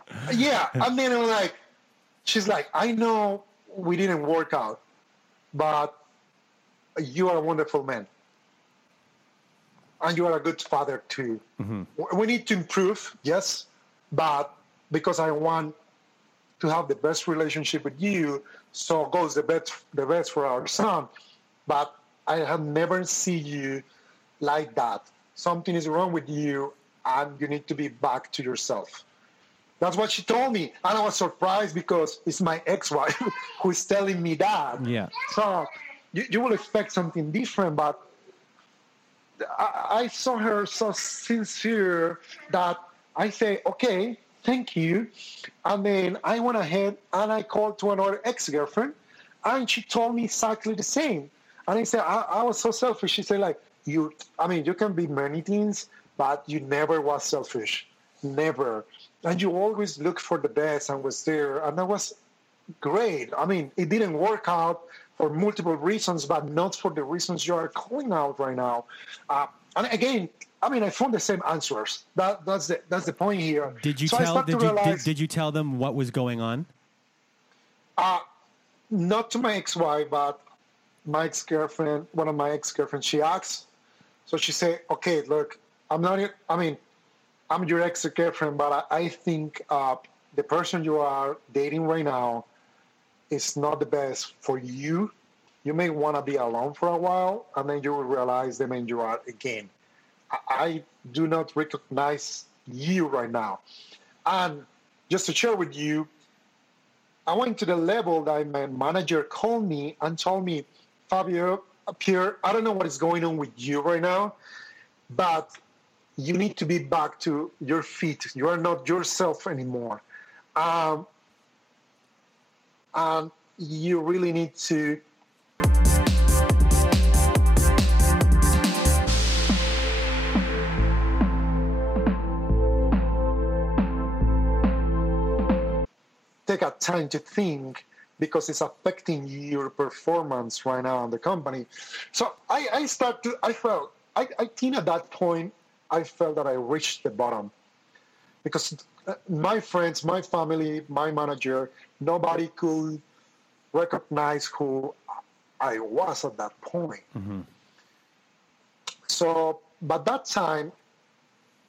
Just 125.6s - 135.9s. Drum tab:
CC |----------------|----------------|x---------------|----------------|
HH |xxoxxxoxxxoxxxox|xxoxxxoxxxoxxxox|----------------|----------------|
SD |----o-------o---|----o------oo---|----o-------o---|----o------oo---|
BD |o---o---o---o---|o-o-o---o-------|----------------|----------------|

CC |----------------|----------------|
HH |----------------|----------------|
SD |----o-------o---|----o------oo---|
BD |----------------|----------------|